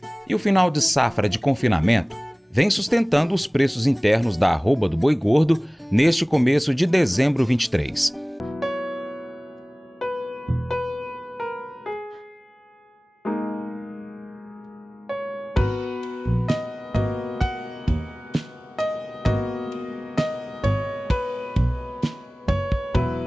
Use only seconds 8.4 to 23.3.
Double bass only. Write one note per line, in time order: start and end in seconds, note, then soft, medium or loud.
10.49 10.57 E1 medium
15.57 15.65 G#1 loud
16.26 16.34 A#1 medium
16.95 17.03 G#1 loud
17.88 17.96 D#2 medium
19.26 19.34 G#1 loud
20.64 20.72 G#1 loud
21.57 21.65 B1 loud
22.48 22.56 F#1 medium
22.95 23.03 E1 loud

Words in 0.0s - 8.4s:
e o final de safra de confinamento vem sustentando os preços internos da arroba do boi gordo neste começo de dezembro 23.